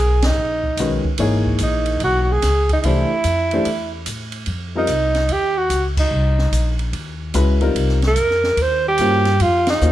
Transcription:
Already playing: upright bass B1
0.00 alto saxophone G#4
0.22 alto saxophone D#4, snare, ride
0.36 upright bass A#1
0.64 kick
0.77 upright bass B1, grand piano D#3 G#3 C#4 F#4 B4, hi-hat pedal, ride
1.04 muted upright bass stroke, kick
1.18 upright bass G#1, grand piano E3 A#3 D#4 G#4 C#5, ride
1.46 kick
1.58 upright bass A#1, alto saxophone D#4, hi-hat pedal, ride
1.86 ride
2.00 upright bass B1, alto saxophone F#4, ride
2.22 alto saxophone F#4
2.32 alto saxophone G#4
2.42 upright bass C#2, snare, hi-hat pedal, ride
2.69 alto saxophone D#4, kick, ride
2.81 upright bass C2, grand piano E3 A3 D4, alto saxophone D#4 E4, ride
2.86 grand piano G4 C5
3.11 muted upright bass stroke
3.24 upright bass F2, hi-hat pedal, ride
3.51 grand piano E3 A3 D4 G4 C5, ride
3.65 upright bass E2, ride
4.06 upright bass A2, hi-hat pedal, ride
4.32 ride
4.46 upright bass F2, ride
4.75 grand piano G3 C4 D#4 F4 A#4, alto saxophone D#4
4.87 upright bass C2, hi-hat pedal, ride
5.15 snare, ride
5.28 upright bass D#2, ride
5.33 alto saxophone G4
5.58 alto saxophone F#4
5.70 upright bass C#2, hi-hat pedal, ride
5.97 alto saxophone D#4, kick, crash
6.11 upright bass C2
6.39 snare
6.52 upright bass A#1, hi-hat pedal, ride
6.79 ride
6.93 upright bass D#2, ride
7.34 upright bass C#2, grand piano G#3 C#4 E4 F#4 B4, hi-hat pedal, ride
7.61 grand piano G3 C4 D#4 F4 A#4, ride
7.75 upright bass C2, ride
7.89 snare
8.02 snare, ride
8.07 alto saxophone A#4
8.16 upright bass F2, hi-hat pedal, ride
8.30 snare
8.44 snare
8.57 upright bass D#2, ride
8.62 alto saxophone C5
8.88 alto saxophone G4
8.98 upright bass G2, grand piano A#3 C#4 F4 F#4 C5, hi-hat pedal, ride
9.25 snare, ride
9.40 upright bass F2, alto saxophone F4, ride
9.67 alto saxophone D#4, snare, ride
9.81 upright bass D#2, grand piano A#3 C#4 F4 F#4 C5, hi-hat pedal

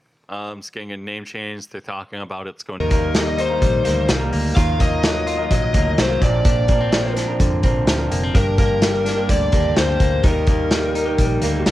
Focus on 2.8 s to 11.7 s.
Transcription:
Already playing: fingered electric bass D#2, clean electric guitar D#3 A#3 D#4 A#4, lead electric guitar A#4
2.90 clean electric guitar G3 A#3 D#4 A#4, kick, closed hi-hat
3.14 clean electric guitar G3, lead electric guitar D#5, snare, closed hi-hat
3.38 clean electric guitar D#4, lead electric guitar C5, closed hi-hat
3.50 clean electric guitar A#3 D#4 A#4
3.62 fingered electric bass A#1, clean electric guitar G3, kick, closed hi-hat
3.84 fingered electric bass D2, clean electric guitar G3 A#3 D#4 A#4, closed hi-hat
4.09 fingered electric bass C2, clean electric guitar G3, snare, closed hi-hat
4.20 clean electric guitar A#3 D#4 A#4
4.33 fingered electric bass D2, clean electric guitar A#3, open hi-hat
4.55 fingered electric bass D#2, clean electric guitar D#3 F#3 A#3 F4 A#4, lead electric guitar F5, kick, closed hi-hat
4.78 clean electric guitar F#3 A#3 F4 A#4, lead electric guitar D#5, kick, closed hi-hat
5.03 clean electric guitar F#3, snare, closed hi-hat
5.27 clean electric guitar F4, closed hi-hat
5.38 clean electric guitar A#3 F4 A#4
5.50 fingered electric bass A#1, clean electric guitar F#3, lead electric guitar D#5, kick, closed hi-hat
5.74 fingered electric bass D2, clean electric guitar F#3 A#3 F4 A#4, kick, closed hi-hat
5.98 fingered electric bass C2, clean electric guitar F#3, lead electric guitar C5, snare, closed hi-hat
6.09 clean electric guitar A#3 F4 A#4
6.20 fingered electric bass A#1, clean electric guitar A#2 D3 F3 C4 D4 A#4, lead electric guitar D5, kick, closed hi-hat
6.45 clean electric guitar A#2 D4, kick, closed hi-hat
6.67 clean electric guitar F3 A#3 C4 D4 A#4, kick, closed hi-hat
6.80 clean electric guitar C4
6.92 clean electric guitar F3, snare, closed hi-hat
7.16 clean electric guitar D4, snare, closed hi-hat
7.28 clean electric guitar F3 C4 D4 A#4
7.40 fingered electric bass F2, clean electric guitar D3, kick, closed hi-hat
7.62 fingered electric bass A#1, clean electric guitar F3 C4 D4 A#4, kick, closed hi-hat
7.87 fingered electric bass D2, clean electric guitar F3, snare, closed hi-hat
7.98 clean electric guitar F3 C4 D4 A#4
8.11 fingered electric bass F1, clean electric guitar A#3, closed hi-hat
8.23 clean electric guitar C4
8.33 fingered electric bass G1, clean electric guitar G2 G3 A#3 D4 G4, lead electric guitar A#4, kick, closed hi-hat
8.58 clean electric guitar G3 A#3 D4 G4, lead electric guitar A#4, kick, closed hi-hat
8.82 clean electric guitar G3, snare, closed hi-hat
9.06 clean electric guitar D4, snare, closed hi-hat
9.16 clean electric guitar G3 A#3 D4 G4
9.29 fingered electric bass D2, clean electric guitar D3, lead electric guitar D5, kick, closed hi-hat
9.52 fingered electric bass D#2, clean electric guitar G3 A#3 D4 G4, kick, closed hi-hat
9.76 fingered electric bass D2, clean electric guitar G3, lead electric guitar C5, snare, closed hi-hat
9.88 clean electric guitar G3 A#3 D4 G4
10.00 fingered electric bass D2, clean electric guitar A#3, kick, closed hi-hat
10.23 fingered electric bass D#2, clean electric guitar D#3 G3 A#3 D#4 G4, lead electric guitar A#4, kick, closed hi-hat
10.46 clean electric guitar G3 A#3 D#4 G4, kick, closed hi-hat
10.71 clean electric guitar G3, snare, closed hi-hat
10.95 clean electric guitar D#4, closed hi-hat
11.05 clean electric guitar A#3 D#4 G4
11.18 fingered electric bass A#1, clean electric guitar G3, kick, closed hi-hat
11.41 fingered electric bass D2, clean electric guitar G3 A#3 D#4 G4, closed hi-hat
11.66 fingered electric bass C2, clean electric guitar G3, snare, closed hi-hat

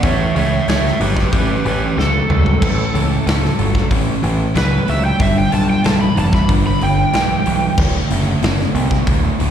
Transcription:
0.02 picked electric bass A1, overdriven electric guitar A2 E3, electric slide guitar C#5 E5, kick, open hi-hat
0.35 picked electric bass C#2, overdriven electric guitar A2 E3, electric slide guitar C#5 E5, open hi-hat
0.67 picked electric bass C#2, overdriven electric guitar A2 F#3, electric slide guitar C#5 E5, snare, open hi-hat
0.86 snare
1.00 picked electric bass G1, overdriven electric guitar A2 F#3, electric slide guitar G4 B4, open hi-hat
1.17 kick, snare
1.32 picked electric bass A1, overdriven electric guitar A2 E3, electric slide guitar G4 B4, kick, open hi-hat
1.64 picked electric bass A1, overdriven electric guitar A2 E3, electric slide guitar G4 B4, open hi-hat
1.97 picked electric bass C#2, overdriven electric guitar A2 F#3, electric slide guitar A4, snare
2.29 picked electric bass C#2, overdriven electric guitar A2 F#3, mid tom
2.46 floor tom
2.61 picked electric bass A1, overdriven electric guitar A2 E3, kick, crash
2.94 picked electric bass C#2, overdriven electric guitar A2 E3, open hi-hat
3.26 picked electric bass C#2, overdriven electric guitar A2 F#3, snare, open hi-hat
3.45 snare
3.58 picked electric bass G1, overdriven electric guitar A2 F#3, open hi-hat
3.75 kick, snare
3.90 picked electric bass A1, overdriven electric guitar A2 E3, kick, open hi-hat
4.22 picked electric bass A1, overdriven electric guitar A2 E3, open hi-hat
4.54 picked electric bass C#2, overdriven electric guitar A2 F#3, electric slide guitar B4, snare, open hi-hat
4.87 picked electric bass C#2, overdriven electric guitar A2 F#3, electric slide guitar E5, open hi-hat
5.05 electric slide guitar G5
5.18 picked electric bass G1, overdriven electric guitar G2 D3, electric slide guitar E5, kick, open hi-hat
5.38 electric slide guitar G5
5.51 picked electric bass B1, overdriven electric guitar G2 D3, electric slide guitar A5, open hi-hat
5.70 electric slide guitar G5
5.83 picked electric bass B1, overdriven electric guitar G2 E3, electric slide guitar A5, snare, open hi-hat
6.01 electric slide guitar B5
6.16 picked electric bass F1, overdriven electric guitar G2 E3, electric slide guitar A5, open hi-hat
6.33 electric slide guitar B5, kick, snare
6.47 picked electric bass G1, overdriven electric guitar G2 D3, kick, open hi-hat
6.67 electric slide guitar B5
6.80 picked electric bass G1, overdriven electric guitar G2 D3, electric slide guitar G5, open hi-hat
7.13 picked electric bass B1, overdriven electric guitar G2 E3, snare, open hi-hat
7.45 picked electric bass B1, overdriven electric guitar G2 E3, open hi-hat
7.78 picked electric bass D1, overdriven electric guitar D2 A2, kick, crash
8.10 picked electric bass F#1, overdriven electric guitar D2 A2, open hi-hat
8.42 picked electric bass F#1, overdriven electric guitar D2 B2, snare, open hi-hat
8.60 snare
8.74 picked electric bass C2, overdriven electric guitar D2 B2, open hi-hat
8.91 kick, snare
9.07 picked electric bass D1, overdriven electric guitar D2 A2, kick, open hi-hat
9.39 picked electric bass D1, overdriven electric guitar D2 A2, open hi-hat

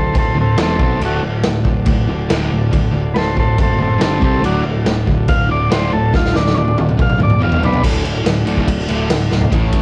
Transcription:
Already playing: picked electric bass D1, distorted electric guitar D2 A2, transistor combo organ A4 C5
0.13 picked electric bass D1, distorted electric guitar D2 A2, kick, crash
0.18 transistor combo organ A4 C5
0.34 distorted electric guitar D2 A2
0.41 transistor combo organ C4 A4
0.56 picked electric bass E1, distorted electric guitar E2 B2 E3, snare, crash
0.63 transistor combo organ C4 A4
0.78 picked electric bass B1, distorted electric guitar B2 F#3 B3, kick
0.82 transistor combo organ C4 A4
0.99 picked electric bass D1, distorted electric guitar D2 A2 D3, transistor combo organ F#4 A4, crash
1.04 transistor combo organ A3 F#4 D5
1.22 picked electric bass D1, distorted electric guitar D2 A2
1.43 picked electric bass D1, distorted electric guitar D2 A2, snare, crash
1.64 picked electric bass D1, distorted electric guitar D2 A2, kick
1.86 picked electric bass D1, distorted electric guitar D2 A2, kick, crash
2.08 distorted electric guitar D2 A2
2.29 picked electric bass D1, distorted electric guitar D2 A2 D3, snare, crash
2.51 picked electric bass D1, distorted electric guitar D2 A2
2.71 picked electric bass D1, distorted electric guitar D2 A2, kick, crash
2.93 picked electric bass D1, distorted electric guitar D2 A2
3.14 picked electric bass D1, distorted electric guitar D2 A2, transistor combo organ A4 B4, snare, crash
3.18 transistor combo organ C5
3.36 picked electric bass D1, distorted electric guitar D2 A2, transistor combo organ A4 C5, kick
3.58 picked electric bass F#1, distorted electric guitar D2 A2, transistor combo organ A4, kick, crash
3.63 transistor combo organ C5
3.78 distorted electric guitar D2 A2, transistor combo organ C4
3.82 transistor combo organ A4
3.98 picked electric bass G1, distorted electric guitar G2 D3 G3, snare, crash
4.03 transistor combo organ C4 A4
4.20 picked electric bass C2, distorted electric guitar C3 G3 C4, kick
4.24 transistor combo organ C4 A4
4.41 picked electric bass D1, distorted electric guitar D2 A2 D3, transistor combo organ D4, crash
4.45 transistor combo organ F#3 D4 F#4 A4
4.64 picked electric bass D1, distorted electric guitar D2 A2
4.85 picked electric bass D1, distorted electric guitar D2 A2, snare, crash
5.06 picked electric bass D1, distorted electric guitar D2 A2, kick
5.28 picked electric bass D1, distorted electric guitar D2 A2, transistor combo organ F5, kick, crash
5.49 distorted electric guitar D2 A2, transistor combo organ D5
5.70 picked electric bass D1, distorted electric guitar D2 A2 D3, transistor combo organ C5, snare, crash
5.92 picked electric bass D1, distorted electric guitar D2 A2, transistor combo organ A4
6.13 picked electric bass D1, distorted electric guitar D2 A2, transistor combo organ F4, kick, snare
6.26 snare
6.34 picked electric bass D1, distorted electric guitar D2 A2, transistor combo organ D4, snare
6.47 snare
6.54 picked electric bass D1, distorted electric guitar D2 A2, transistor combo organ C#4 D4, high tom
6.68 high tom
6.77 picked electric bass D1, distorted electric guitar D2 A2, high tom
6.89 mid tom
6.97 picked electric bass D1, distorted electric guitar D2 A2, kick, mid tom
7.02 transistor combo organ F5
7.10 mid tom
7.19 distorted electric guitar D2 A2, mid tom
7.23 transistor combo organ D5
7.30 mid tom
7.39 picked electric bass E1, distorted electric guitar E2 B2 E3, mid tom
7.43 transistor combo organ F5
7.52 floor tom
7.61 picked electric bass B1, distorted electric guitar B2 F#3 B3, transistor combo organ D4, floor tom
7.66 transistor combo organ B4
7.73 floor tom
7.82 picked electric bass D1, distorted electric guitar D2 A2 D3, transistor combo organ D4 F#4, kick, crash
7.86 transistor combo organ A4
8.04 picked electric bass D1, distorted electric guitar D2 A2, crash
8.23 picked electric bass D1, distorted electric guitar D2 A2, snare, crash
8.45 picked electric bass D1, distorted electric guitar D2 A2 D3, crash
8.57 kick
8.67 picked electric bass D1, distorted electric guitar D2 A2, kick, crash
8.88 picked electric bass D1, distorted electric guitar D2 A2 D3, crash
9.09 picked electric bass D1, distorted electric guitar D2 A2, snare, crash
9.30 picked electric bass D1, distorted electric guitar D2 A2, snare
9.41 floor tom
9.49 picked electric bass A1, distorted electric guitar A2 E3, transistor combo organ C#4 E4, kick, ride
9.54 distorted electric guitar A3, transistor combo organ A4
9.72 picked electric bass A1, kick, ride

